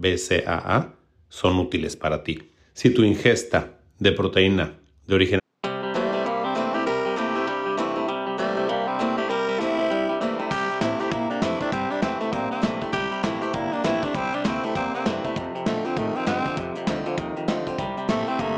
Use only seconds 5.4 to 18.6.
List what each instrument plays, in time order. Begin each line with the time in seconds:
5.64 clean electric guitar C3 G3, steel-string acoustic guitar C3
5.83 clean electric guitar C3 G3
5.94 clean electric guitar C3 A3, steel-string acoustic guitar E3 A#3 C4 E4, tenor saxophone G3
6.13 clean electric guitar C3 A3, steel-string acoustic guitar C4 E4
6.25 steel-string acoustic guitar G2, clean electric guitar C3 G3, tenor saxophone A#3
6.44 clean electric guitar C3 G3, tenor saxophone C4
6.55 clean electric guitar C3 A3, steel-string acoustic guitar E3 A#3 C4 E4
6.74 clean electric guitar C3 A3, steel-string acoustic guitar C4 E4, tenor saxophone G4
6.86 clean electric guitar C3 G3, steel-string acoustic guitar C3, tenor saxophone A#4
7.05 clean electric guitar C3 G3
7.16 clean electric guitar C3 A3, steel-string acoustic guitar E3 A#3 C4 E4, tenor saxophone G4
7.35 clean electric guitar C3 A3, steel-string acoustic guitar C4 E4
7.47 steel-string acoustic guitar G2, clean electric guitar C3 G3
7.65 clean electric guitar C3 G3
7.77 clean electric guitar C3 A3, steel-string acoustic guitar E3 A#3 C4 E4
7.96 clean electric guitar C3 A3, steel-string acoustic guitar C4 E4
8.08 clean electric guitar C3 G3, steel-string acoustic guitar C3
8.26 clean electric guitar C3 G3
8.38 clean electric guitar C3 A3, steel-string acoustic guitar E3 A#3 C4 E4, tenor saxophone G3
8.57 clean electric guitar C3 A3, steel-string acoustic guitar C4 E4
8.68 steel-string acoustic guitar G2, clean electric guitar C3 G3, tenor saxophone A#3
8.87 clean electric guitar C3 G3, tenor saxophone C4
8.99 clean electric guitar C3 A3, steel-string acoustic guitar E3 A#3 C4 E4
9.17 clean electric guitar C3 A3, steel-string acoustic guitar C4 E4, tenor saxophone G4
9.29 clean electric guitar C3 G3, steel-string acoustic guitar C3, tenor saxophone A#4
9.48 clean electric guitar C3 G3
9.60 clean electric guitar C3 A3, steel-string acoustic guitar E3 A#3 C4 E4, tenor saxophone E4
9.78 clean electric guitar C3 A3, steel-string acoustic guitar C4 E4
9.90 steel-string acoustic guitar G2, clean electric guitar C3 G3
10.09 clean electric guitar C3 G3
10.20 clean electric guitar C3 A3, steel-string acoustic guitar E3 A#3 C4 E4
10.39 clean electric guitar C3 A3, steel-string acoustic guitar C4 E4
10.51 upright bass C3, clean electric guitar C3 G3, steel-string acoustic guitar C3, tenor saxophone G4, kick, crash
10.70 clean electric guitar C3 G3, muted upright bass stroke, closed hi-hat
10.81 upright bass A2, clean electric guitar C3 A3, steel-string acoustic guitar E3 A#3 C4 E4, tenor saxophone E4, snare, closed hi-hat
11.00 clean electric guitar C3 A3, steel-string acoustic guitar C4 E4, tenor saxophone G4, muted upright bass stroke, closed hi-hat
11.11 steel-string acoustic guitar G2, upright bass A#2, clean electric guitar C3 A#3, tenor saxophone E4, kick, closed hi-hat
11.30 clean electric guitar C3 A#3, tenor saxophone D4, closed hi-hat
11.42 upright bass F2, clean electric guitar C3 A3, steel-string acoustic guitar E3 A#3 C4 E4, tenor saxophone E4, snare, closed hi-hat
11.60 clean electric guitar C3 A3, steel-string acoustic guitar C4 E4, tenor saxophone D4, kick, closed hi-hat
11.72 upright bass G2, clean electric guitar C3 G3, steel-string acoustic guitar C3, tenor saxophone C4, kick, closed hi-hat
11.90 clean electric guitar C3 G3, tenor saxophone D4, closed hi-hat
12.02 upright bass E2, clean electric guitar C3 A3, steel-string acoustic guitar E3 A#3 C4 E4, tenor saxophone C4, snare, closed hi-hat
12.20 clean electric guitar C3 A3, tenor saxophone A3, steel-string acoustic guitar C4 E4, closed hi-hat
12.32 upright bass A1, steel-string acoustic guitar G2, clean electric guitar C3 A#3, tenor saxophone C4, kick, closed hi-hat
12.51 clean electric guitar C3 A#3, tenor saxophone C4, muted upright bass stroke, closed hi-hat
12.61 upright bass A#1, clean electric guitar C3 A3, steel-string acoustic guitar E3 A#3 C4 E4, snare, closed hi-hat
12.81 clean electric guitar C3 A3, steel-string acoustic guitar C4 E4, muted upright bass stroke, kick, closed hi-hat
12.93 upright bass C2, clean electric guitar C3 G3, steel-string acoustic guitar C3, tenor saxophone G4, kick, closed hi-hat
13.11 clean electric guitar C3 G3, closed hi-hat
13.23 upright bass A#1, clean electric guitar C3 A3, steel-string acoustic guitar E3 A#3 C4 E4, tenor saxophone E4, snare, closed hi-hat
13.42 clean electric guitar C3 A3, steel-string acoustic guitar C4 E4, tenor saxophone G4, closed hi-hat
13.53 upright bass G1, steel-string acoustic guitar G2, clean electric guitar C3 A#3, tenor saxophone E4, kick, closed hi-hat
13.72 clean electric guitar C3 A#3, tenor saxophone D4, muted upright bass stroke, closed hi-hat
13.84 upright bass A#1, clean electric guitar C3 A3, steel-string acoustic guitar E3 A#3 C4 E4, tenor saxophone E4, snare, closed hi-hat
14.02 clean electric guitar C3 A3, steel-string acoustic guitar C4 E4, tenor saxophone D4, kick, closed hi-hat
14.14 upright bass C2, clean electric guitar C3 G3, steel-string acoustic guitar C3, tenor saxophone C4, kick, closed hi-hat
14.33 clean electric guitar C3 G3, tenor saxophone D4, closed hi-hat
14.44 upright bass D2, clean electric guitar C3 A3, steel-string acoustic guitar E3 A#3 C4 E4, tenor saxophone C4, snare, closed hi-hat
14.63 clean electric guitar C3 A3, tenor saxophone A3, steel-string acoustic guitar C4 E4, muted upright bass stroke, closed hi-hat
14.75 upright bass E2, steel-string acoustic guitar G2, clean electric guitar C3 A#3, tenor saxophone C4, kick, closed hi-hat
14.94 clean electric guitar C3 A#3, tenor saxophone C4, muted upright bass stroke, closed hi-hat
15.06 upright bass F#2, clean electric guitar C3 A3, steel-string acoustic guitar E3 A#3 C4 E4, snare, closed hi-hat
15.24 clean electric guitar C3 A3, steel-string acoustic guitar C4 E4, kick, closed hi-hat
15.36 clean electric guitar F2 C3, upright bass F2, steel-string acoustic guitar F2, kick, closed hi-hat
15.55 clean electric guitar F2 C3, muted upright bass stroke, closed hi-hat
15.66 clean electric guitar F2 D3, upright bass A#2, steel-string acoustic guitar D#3 A3 C4 F4, tenor saxophone A3, snare, closed hi-hat
15.85 clean electric guitar F2 D3, tenor saxophone C4, steel-string acoustic guitar C4 F4, closed hi-hat
15.97 clean electric guitar F2 D#3, upright bass A2, steel-string acoustic guitar C3, tenor saxophone A3, kick, closed hi-hat
16.15 clean electric guitar F2 D#3, tenor saxophone C4, closed hi-hat
16.26 clean electric guitar F2 D3, upright bass G2, steel-string acoustic guitar D#3 A3 C4 F4, tenor saxophone C4, snare, closed hi-hat
16.45 clean electric guitar F2 D3, steel-string acoustic guitar C4 F4, kick, closed hi-hat
16.57 upright bass F2, steel-string acoustic guitar F2, clean electric guitar F2 C3, kick, closed hi-hat
16.75 clean electric guitar F2 C3, closed hi-hat
16.87 upright bass C2, clean electric guitar F2 D3, steel-string acoustic guitar D#3 A3 C4 F4, snare, closed hi-hat
17.06 clean electric guitar F2 D3, steel-string acoustic guitar C4 F4, closed hi-hat
17.17 upright bass D#2, clean electric guitar F2 D#3, steel-string acoustic guitar C3, kick, closed hi-hat
17.36 clean electric guitar F2 D#3, closed hi-hat
17.48 upright bass D2, clean electric guitar F2 D3, steel-string acoustic guitar D#3 A3 C4 F4, snare, closed hi-hat
17.67 clean electric guitar F2 D3, steel-string acoustic guitar C4 F4, kick, closed hi-hat
17.78 upright bass C2, clean electric guitar C3 G3, steel-string acoustic guitar C3, kick, closed hi-hat
17.97 clean electric guitar C3 G3, muted upright bass stroke, closed hi-hat
18.09 upright bass A1, clean electric guitar C3 A3, steel-string acoustic guitar E3 A#3 C4 E4, tenor saxophone A3, snare, closed hi-hat
18.27 clean electric guitar C3 A3, tenor saxophone C4, steel-string acoustic guitar C4 E4, muted upright bass stroke, closed hi-hat
18.39 upright bass G1, steel-string acoustic guitar G2, clean electric guitar C3 A#3, tenor saxophone A3, kick, closed hi-hat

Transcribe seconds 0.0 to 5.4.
BCAA, son útiles para ti. Si tu ingesta de proteína de origen